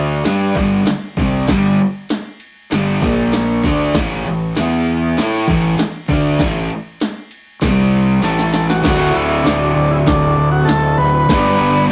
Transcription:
0.00 0.21 D2 medium
0.00 0.25 D3 medium
0.00 0.24 A3 medium
0.00 0.24 D4 medium
0.24 0.54 G2 medium
0.24 0.55 G3 medium
0.24 0.55 D4 medium
0.24 0.56 G4 medium
0.24 snare loud
0.24 ride medium
0.55 0.84 G1 medium
0.55 0.86 G2 loud
0.55 0.86 D3 medium
0.55 0.87 G3 loud
0.55 kick loud
0.55 ride medium
0.86 muted fingered electric bass stroke soft
0.86 muted overdriven electric guitar stroke medium
0.86 snare loud
0.86 ride loud
1.17 1.46 C2 medium
1.17 1.47 C3 medium
1.17 1.48 G3 medium
1.17 1.49 C4 loud
1.17 kick loud
1.17 ride medium
1.47 1.77 G1 medium
1.47 1.78 G2 medium
1.47 1.79 D3 medium
1.47 1.79 G3 loud
1.47 kick loud
1.47 snare loud
1.47 ride loud
1.78 ride medium
2.09 snare loud
2.09 ride medium
2.40 ride medium
2.71 3.00 G1 medium
2.71 3.01 G2 medium
2.71 3.02 D3 medium
2.71 3.02 G3 loud
2.71 snare loud
2.71 ride loud
3.02 3.60 A#1 medium
3.02 3.63 A#2 medium
3.02 3.63 F3 medium
3.02 3.64 A#3 loud
3.02 kick loud
3.02 ride medium
3.32 snare loud
3.32 ride loud
3.63 3.92 D2 medium
3.63 3.93 D3 medium
3.63 3.94 A3 medium
3.63 3.94 D4 loud
3.63 kick loud
3.63 ride medium
3.94 4.23 A1 loud
3.94 4.25 A2 loud
3.94 4.25 E3 loud
3.94 4.26 A3 loud
3.94 kick loud
3.94 snare loud
3.94 ride loud
4.25 4.54 A1 medium
4.25 4.50 A2 medium
4.25 4.51 E3 medium
4.25 ride medium
4.55 5.14 E2 medium
4.55 5.17 E3 medium
4.55 5.17 B3 medium
4.55 5.18 E4 loud
4.55 snare loud
4.55 ride medium
4.86 ride medium
5.17 5.46 A2 medium
5.17 5.48 A3 medium
5.17 5.48 E4 loud
5.17 5.48 A4 loud
5.17 snare loud
5.17 ride medium
5.47 5.76 A1 medium
5.47 5.78 A2 medium
5.47 5.78 E3 loud
5.47 5.79 A3 loud
5.47 kick loud
5.47 ride medium
5.78 muted fingered electric bass stroke soft
5.78 muted overdriven electric guitar stroke medium
5.78 snare loud
5.78 ride loud
6.08 6.37 D2 medium
6.08 6.39 D3 medium
6.08 6.40 A3 loud
6.08 6.40 D4 medium
6.08 kick loud
6.08 ride medium
6.39 6.68 A1 medium
6.39 6.69 A2 loud
6.39 6.70 E3 medium
6.39 6.70 A3 loud
6.39 kick loud
6.39 snare loud
6.39 ride loud
6.70 ride medium
7.00 snare loud
7.00 ride medium
7.31 ride medium
7.61 8.19 C2 medium
7.61 8.21 C3 medium
7.61 8.22 G3 medium
7.61 8.23 C4 loud
7.61 kick loud
7.61 snare loud
7.61 ride loud
7.92 ride medium
8.22 8.80 A1 medium
8.22 8.82 A2 medium
8.22 8.83 E3 medium
8.22 8.84 A3 medium
8.22 8.52 A4 medium
8.22 snare medium
8.22 ride loud
8.39 snare medium
8.53 8.68 A4 medium
8.53 snare medium
8.53 ride medium
8.70 9.17 F#4 medium
8.70 snare medium
8.83 9.13 D1 medium
8.83 11.26 D2 medium
8.83 11.27 A2 medium
8.83 11.27 D3 loud
8.83 11.28 A3 loud
8.83 kick loud
8.83 snare loud
8.83 open hi-hat medium
8.83 crash loud
8.87 11.29 F#4 medium
9.14 9.44 D1 medium
9.14 9.46 E4 medium
9.43 9.75 D1 medium
9.43 9.73 D4 medium
9.43 snare loud
9.43 open hi-hat medium
9.75 10.05 D1 loud
9.75 9.91 D4 medium
9.91 9.98 E4 medium
10.06 10.36 D1 medium
10.06 10.49 D4 loud
10.06 kick loud
10.06 snare loud
10.06 open hi-hat medium
10.38 10.66 D1 medium
10.51 10.68 F#4 loud
10.65 10.97 D1 loud
10.65 10.98 A4 loud
10.65 snare loud
10.65 open hi-hat medium
10.98 11.28 D1 medium
10.98 11.86 B4 loud
11.29 11.58 G1 loud
11.29 11.92 G2 medium
11.29 11.92 D3 loud
11.29 11.92 G3 loud
11.29 11.92 B3 medium
11.29 11.92 D4 loud
11.29 kick loud
11.29 snare loud
11.29 open hi-hat medium
11.33 11.92 G4 loud
11.61 11.89 G1 medium

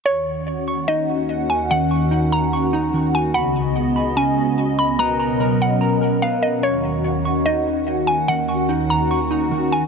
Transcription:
0.05 3.31 D#2 medium
0.05 3.31 D#3 medium
0.05 3.31 C#4 medium
0.05 4.95 F#4 medium
0.05 0.84 C#5 medium
0.05 3.31 F#5 medium
0.05 0.66 C#6 medium
0.68 1.90 C#6 medium
0.88 2.10 D#4 medium
0.88 1.46 D#5 medium
1.50 1.69 G#5 medium
1.71 2.92 D#3 medium
1.71 2.29 F#5 loud
1.91 2.52 C#6 medium
2.11 2.72 D#4 medium
2.32 3.10 A#5 medium
2.53 3.34 C#6 medium
2.73 3.35 D#4 medium
2.94 3.35 D#3 medium
3.15 3.34 G#5 medium
3.34 4.97 C#2 medium
3.34 4.97 C#3 medium
3.34 4.97 B3 medium
3.34 6.60 D#5 medium
3.34 4.13 F#5 medium
3.34 3.95 B5 loud
3.96 4.99 B5 medium
4.17 4.99 C#4 medium
4.17 4.75 G#5 medium
4.79 4.98 B5 medium
4.99 6.62 B2 medium
4.99 6.62 F#3 medium
4.99 6.21 B3 medium
4.99 9.88 C#4 medium
4.99 6.62 A#4 medium
4.99 5.57 A#5 loud
5.20 5.80 A#5 medium
5.40 6.00 A#4 medium
5.62 6.19 F#5 medium
5.81 6.63 A#5 loud
6.01 6.63 A#4 medium
6.22 6.63 B3 medium
6.22 6.42 F5 medium
6.43 6.62 D#5 medium
6.63 9.88 D#2 medium
6.63 9.88 D#3 medium
6.63 9.88 F#4 medium
6.63 7.42 C#5 medium
6.63 9.88 F#5 medium
6.63 7.24 C#6 medium
7.25 8.47 C#6 medium
7.46 8.68 D#4 medium
7.46 8.04 D#5 medium
8.07 8.27 G#5 medium
8.28 9.50 D#3 medium
8.28 8.86 F#5 loud
8.49 9.10 C#6 medium
8.69 9.29 D#4 medium
8.90 9.68 A#5 medium
9.11 9.88 C#6 medium
9.31 9.88 D#4 medium
9.51 9.88 D#3 medium
9.72 9.88 G#5 medium

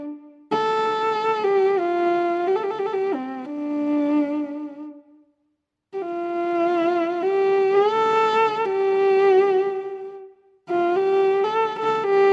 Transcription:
0.51 1.45 A4 medium
1.44 1.81 G4 medium
1.79 2.49 F4 medium
2.47 2.57 G4 medium
2.56 2.65 A4 medium
2.63 2.72 G4 medium
2.71 2.80 A4 medium
2.78 2.88 G4 medium
2.86 2.95 A4 medium
2.93 3.16 G4 medium
3.14 3.47 C4 medium
3.45 4.82 D4 medium
5.93 6.03 G4 soft
6.02 7.24 F4 medium
7.22 7.76 G4 medium
7.75 8.67 A4 medium
8.65 10.13 G4 medium
10.69 10.98 F4 medium
10.96 11.45 G4 medium
11.44 11.77 A4 medium
11.79 11.95 A4 medium
11.95 12.05 A4 medium
12.03 12.32 G4 loud

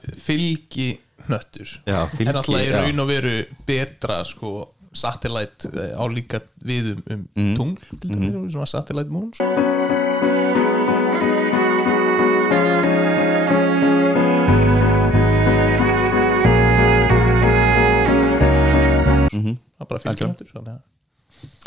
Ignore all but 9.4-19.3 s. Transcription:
9.40 9.50 F#3 medium
9.40 10.53 F#3 soft
9.40 9.50 B3 medium
9.40 9.87 B3 medium
9.40 9.50 C#4 medium
9.40 10.53 C#4 soft
9.40 10.53 B4 soft
9.40 12.47 F#5 soft
9.40 12.48 B5 soft
9.56 9.83 F#3 medium
9.56 9.83 B3 medium
9.56 9.83 C#4 medium
9.89 10.15 F#3 medium
9.89 10.15 B3 soft
9.89 10.16 C#4 medium
10.22 10.48 F#3 medium
10.22 10.48 B3 medium
10.22 11.16 B3 medium
10.22 10.48 C#4 medium
10.55 10.81 F#3 medium
10.55 10.81 G#3 medium
10.55 10.81 B3 medium
10.55 12.50 D#4 soft
10.55 12.50 G#4 soft
10.87 11.14 F#3 medium
10.87 11.14 G#3 medium
10.87 11.14 B3 medium
11.15 11.22 F4 medium
11.20 11.47 F#3 medium
11.20 11.47 G#3 medium
11.20 11.47 B3 medium
11.20 11.53 D#4 medium
11.53 11.79 F#3 medium
11.53 11.79 G#3 medium
11.53 11.79 B3 medium
11.53 11.84 F#4 medium
11.85 12.12 F#3 medium
11.85 12.12 G#3 medium
11.85 12.12 B3 medium
11.85 12.53 F#4 medium
12.19 12.45 F#3 medium
12.19 12.45 G#3 medium
12.19 12.45 B3 medium
12.50 12.77 F3 medium
12.50 12.77 G#3 medium
12.50 12.77 C#4 medium
12.50 14.46 C#4 soft
12.50 12.85 F4 medium
12.50 14.47 G#4 soft
12.50 14.47 F5 soft
12.50 16.41 G#5 medium
12.83 13.10 F3 medium
12.83 13.10 G#3 medium
12.83 13.10 C#4 medium
12.83 13.50 D#4 medium
13.16 13.43 F3 medium
13.16 13.43 G#3 soft
13.16 13.43 C#4 medium
13.48 13.76 F3 medium
13.48 13.76 G#3 medium
13.48 14.14 C#4 medium
13.48 13.76 C#4 medium
13.82 14.08 F3 medium
13.82 14.08 G#3 medium
13.82 14.09 C#4 medium
14.15 14.41 F3 medium
14.15 14.41 G#3 medium
14.15 15.09 B3 medium
14.15 14.41 C#4 medium
14.48 15.09 G#1 medium
14.48 14.74 F#3 medium
14.48 14.74 G#3 medium
14.48 14.74 B3 medium
14.48 16.43 D#4 soft
14.48 16.42 B4 soft
14.48 19.29 F#5 soft
14.80 15.07 F#3 medium
14.80 15.07 G#3 medium
14.80 15.07 B3 medium
15.13 16.40 G#1 medium
15.13 15.40 F#3 medium
15.13 15.40 G#3 soft
15.13 15.40 B3 medium
15.13 15.81 D#4 medium
15.46 15.72 F#3 medium
15.46 15.72 G#3 medium
15.46 15.72 B3 medium
15.79 16.05 F#3 medium
15.79 16.05 G#3 medium
15.79 16.05 B3 medium
15.79 16.11 F#4 medium
16.12 16.38 F#3 medium
16.12 16.38 G#3 medium
16.12 16.38 B3 medium
16.12 16.46 F#4 medium
16.43 17.06 A#1 medium
16.43 16.70 F#3 medium
16.43 16.70 G#3 medium
16.43 16.70 A#3 medium
16.43 19.29 C#4 medium
16.43 17.11 G#4 loud
16.43 18.38 A#4 soft
16.43 18.38 G#5 medium
16.77 17.03 F#3 medium
16.77 17.03 G#3 medium
16.77 17.03 A#3 medium
17.09 18.37 A#1 medium
17.09 17.35 F#3 medium
17.09 17.36 G#3 medium
17.09 17.36 A#3 medium
17.09 17.44 F#4 medium
17.42 17.68 F#3 medium
17.42 17.68 G#3 medium
17.42 17.68 A#3 medium
17.42 18.09 G#4 loud
17.75 18.01 F#3 medium
17.75 18.01 G#3 medium
17.75 18.01 A#3 medium
18.08 18.34 F#3 medium
18.08 18.34 G#3 medium
18.08 18.34 A#3 medium
18.08 18.39 C#4 medium
18.40 19.02 C#2 medium
18.40 18.66 F#3 medium
18.40 18.67 A#3 medium
18.40 18.67 C#4 medium
18.40 19.01 D#4 medium
18.40 19.29 A#4 soft
18.40 19.29 A#5 medium
18.73 18.99 F#3 medium
18.73 18.99 A#3 medium
18.73 18.99 C#4 medium
19.06 19.29 C#2 medium
19.06 19.29 F#3 medium
19.06 19.29 A#3 medium
19.06 19.29 C#4 medium

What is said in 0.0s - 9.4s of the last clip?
fylgi Já, fylgi, er alltaf í raun og veru betra sko satellite eh, á líka við um, um Mhm. tungl til dæmis, svona satellite moons.